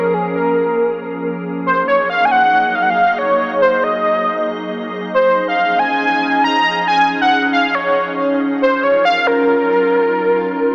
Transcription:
Already playing: F3 A#3 C#4 G#4 A#4
0.14 G#4
0.36 A#4
1.66 F#3 D#4 C5 D#5
1.88 C#5
2.10 F5
2.25 G#5
2.31 F#5
2.75 F5
2.83 F#5
2.90 F5
3.18 C#5
3.62 C5
3.84 D#5
5.14 F3 C#4 C5
5.48 F5
5.79 G#5
6.44 A#5
6.88 G#5
7.22 F#5
7.53 F5
7.75 C#5
8.62 F#3 F4 A#4 C5
8.83 C#5
9.05 F5
9.27 A#4

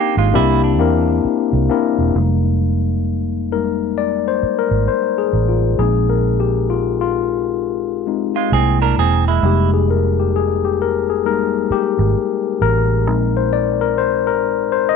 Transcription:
Already playing: A#3 C4 D4 D#4 G4
0.17 G#1 G#3 F4
0.34 C2 G3 A#3 C4 D4 E4 G4
0.64 D4
0.79 E2 A#3 C4 D4 E4 A#4
1.25 muted fingered electric bass stroke
1.53 C2
1.69 A#3 C4 D4 E4 A#4
1.98 E1
2.15 F1 G3 G#3 A#3 D#4
3.52 G3 G#3 A#3 D#4 A#4
3.98 D5
4.28 C5
4.43 muted fingered electric bass stroke
4.59 A#4
4.71 G#1
4.88 C5
5.18 G#4
5.33 A1
5.49 F4
5.79 A#1 G#3 C4 D#4 G#4
6.10 A#4
6.40 G4
6.70 F4
7.01 F4
8.07 G#3 C4 D#4
8.36 G#3 F4
8.52 C2 G#3 A#3 C4 E4 G#4
8.82 D4 A#4
8.97 E1 C4 G#4
9.28 G#3 E4
9.43 F1 G3 G#3 A#3 D#4 G4
9.74 G#4
9.91 A#4
10.20 G4
10.36 G#4
10.65 G4
10.82 A#4
11.10 G#4
11.25 G3 G#3 A#3 D#4 A#4
11.70 G4, muted fingered electric bass stroke
11.99 G#1
12.61 A1 A#4
13.07 A#1 G#3 C4 D#4
13.37 C5
13.53 D5
13.81 A#4
13.98 C5
14.27 A#4
14.72 C5
14.89 D#5

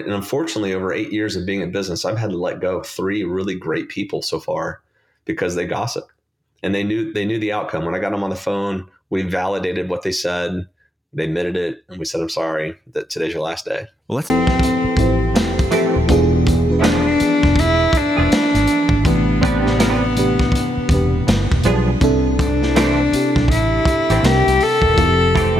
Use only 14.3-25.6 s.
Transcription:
Already playing: F1 F3 C4 E4 G4 A4 B4
14.47 kick, snare
14.59 kick, closed hi-hat
14.84 muted fingered electric bass stroke
14.97 A1 F3 C4 E4 G4 C5, kick, closed hi-hat
15.34 F1, muted clean electric guitar stroke, snare, closed hi-hat
15.59 kick, closed hi-hat
15.71 E3 F3 A3 C4 E4 G4 A4, closed hi-hat
15.96 D#1
16.08 E1 E3 B3 D4 F4 G#4, kick, closed hi-hat
16.47 kick, closed hi-hat
16.68 E3 B3 D4 F4 B4
16.79 F3 B3 D4 E4 G#4
16.84 D4, snare, closed hi-hat
17.19 E3 F3 B3 D4 G#4, muted fingered electric bass stroke, closed hi-hat
17.43 F1, kick, snare
17.56 E1 E4, kick, closed hi-hat
17.93 kick, closed hi-hat
17.97 D4
18.17 E1 F3 B3 D4 G#4
18.32 muted fingered electric bass stroke, snare, closed hi-hat
18.54 G#1, snare, closed hi-hat
18.67 closed hi-hat
18.89 G#1, kick
19.04 A1 A2 C3 E3 D4 G4 B4, kick, closed hi-hat
19.08 B3
19.41 C4 D4 G4 B4, kick, closed hi-hat
19.64 A2 C3 E3 D4 G4 B4, snare
19.79 C4 D4 G4 B4, snare, closed hi-hat
20.16 A2 C3 E3 D4 G4 B4, closed hi-hat
20.39 kick, snare
20.52 kick, closed hi-hat
20.77 muted fingered electric bass stroke
20.89 E1 A2 C3 E3 D4, kick, closed hi-hat
20.93 G4 B4
21.27 G1, muted clean electric guitar stroke, snare, closed hi-hat
21.51 E1, kick, snare
21.64 B1 F3 G3 B3 D4 F4 G#4 B4, closed hi-hat
22.01 C2 C3 C4 D4 E4 A4, kick, closed hi-hat
22.39 D4, kick, closed hi-hat
22.61 C3 C4 D4 E4 A4, snare
22.75 E3 A3 C4 G4, snare, closed hi-hat
23.11 C3 C4 D4 E4 G4, muted fingered electric bass stroke, closed hi-hat
23.36 B1, kick, snare
23.48 A1 E4, kick, closed hi-hat
23.85 kick, closed hi-hat
24.10 A1 E3 A3 C4 G4, closed hi-hat
24.23 C2 C3 C4 D4 E4 G4 A#4, snare, closed hi-hat
24.47 C2, closed hi-hat
24.60 A4, open hi-hat
24.82 E1, kick
24.96 F1 F3 C4 E4 G4 A4, kick, closed hi-hat
25.35 E3 A3 C4 G4, kick, closed hi-hat
25.56 F3

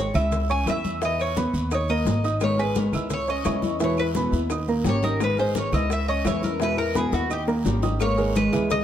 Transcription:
0.00 C#5
0.14 C#2 E4 E5 E6, high conga, low conga, short guiro, claves, maracas
0.31 high bongo, high conga, low conga, long guiro, maracas
0.49 C#4 C#5 G#5 C#6, high conga, maracas
0.66 E2 E4 E5 E6, high bongo, low bongo, high conga, short guiro, claves, maracas
0.84 high conga, short guiro, maracas
1.01 E3 E4 D#5 E5, high bongo, high conga, long guiro, maracas
1.19 C#5, high bongo, high conga, claves, maracas
1.36 B3 B4 B5, high bongo, high conga, short guiro, maracas
1.53 D#2, high conga, short guiro, maracas
1.71 D#4 C#5 D#5 D#6, high bongo, high conga, long guiro, claves, maracas
1.89 A#3 A#4 D#5 A#5, high bongo, high conga, maracas
2.05 G#1, high bongo, low bongo, high conga, short guiro, maracas
2.24 D#4 D#5 D#6, high bongo, short guiro, maracas
2.40 D#3 G#3 B3 D#4 A#4 C#5, high bongo, high conga, long guiro, claves, maracas
2.57 G#3 B3 D#4 G#4 A#4 B4 G#5, high conga, maracas
2.75 D#3 G#3 B3 D#4 A#4, high bongo, high conga, short guiro, maracas
2.92 C#2 B3 D#4 E4 A#4 E5 E6, high conga, low conga, short guiro, claves, maracas
3.10 C#5, muted nylon-string guitar stroke, high bongo, high conga, low conga, long guiro, maracas
3.27 C#4 C#5 D#5 C#6, high conga, maracas
3.44 E2 C#3 E3 G#3 C#4 E4 C#5 C#6, high bongo, low bongo, high conga, short guiro, claves, maracas
3.62 G#3 C#4 E4, high conga, short guiro, maracas
3.80 B2 E3 G#3 B3 E4 C#5 E5, high bongo, high conga, long guiro, maracas
3.97 G#3 B3 E4 B4, high bongo, high conga, claves, maracas
4.15 B2 E3 G#3 B3 E4 B4 B5, high bongo, high conga, short guiro, maracas
4.32 D#2 G#3 B3 E4, high conga, short guiro, maracas
4.50 D#4 D#5 D#6, muted nylon-string guitar stroke, high bongo, high conga, long guiro, claves, maracas
4.67 A#3 A#4 A#5, high bongo, high conga, maracas
4.84 G#1 D#3 G3 C#4 G4, high bongo, low bongo, high conga, short guiro, maracas
4.89 C#5
5.02 G3 C#4 D#4 G4 A#4 D#5 D#6, high bongo, high conga, short guiro, maracas
5.19 D#3 G#3 B3 D#4 A#4, high bongo, high conga, long guiro, claves, maracas
5.24 B4
5.37 G#3 B3 D#4 G#4 A#4 C5 G#5, high conga, maracas
5.55 D#3 G#3 B3 D#4 A#4 C#5, high bongo, high conga, short guiro, maracas
5.72 C#2 B3 D#4 E4 A#4 D#5 E5 E6, high conga, low conga, short guiro, claves, maracas
5.90 E5, muted nylon-string guitar stroke, high bongo, high conga, long guiro, maracas
6.08 C#4 C#5 D#5 C#6, high conga, maracas
6.24 E2 C#3 E3 G#3 C#4 E4 C#5 E5 E6, high bongo, low bongo, high conga, short guiro, claves, maracas
6.42 G#3 C#4 E4 A#4, high conga, short guiro, maracas
6.59 B2 E3 G#3 B3 E4 B4 E5, high bongo, high conga, long guiro, maracas
6.77 G#3 B3 E4 A#4, high bongo, high conga, claves, maracas
6.94 B2 E3 G#3 B3 E4 G#4 B4 B5, high bongo, high conga, short guiro, maracas
7.12 D#2 G#3 B3 E4 F#4, high bongo, high conga, short guiro, maracas
7.30 D#4 G4 D#5 D#6, muted nylon-string guitar stroke, high conga, long guiro, claves, maracas
7.47 A#3 A#4 A#5, high bongo, high conga, maracas
7.64 G#1 D#3 G3 C#4 G4, low bongo, high conga, short guiro, maracas
7.82 G3 C#4 D#4 G4 D#5 D#6, low bongo, high conga, short guiro, maracas
7.99 D#3 G#3 A#3 B3 D#4 A#4 C#5, cowbell, high conga, long guiro, claves, maracas
8.17 G#3 B3 D#4 G#4 A#4, high conga, maracas
8.35 D#3 G#3 B3 D#4 A#4 B4, cowbell, high conga, short guiro, maracas
8.52 C#2 E3 B3 D#4 E4 G#4 A#4, cowbell, high conga, low conga, short guiro, claves, maracas
8.70 G#3 D#5, muted nylon-string guitar stroke, cowbell, high conga, low conga, long guiro, maracas

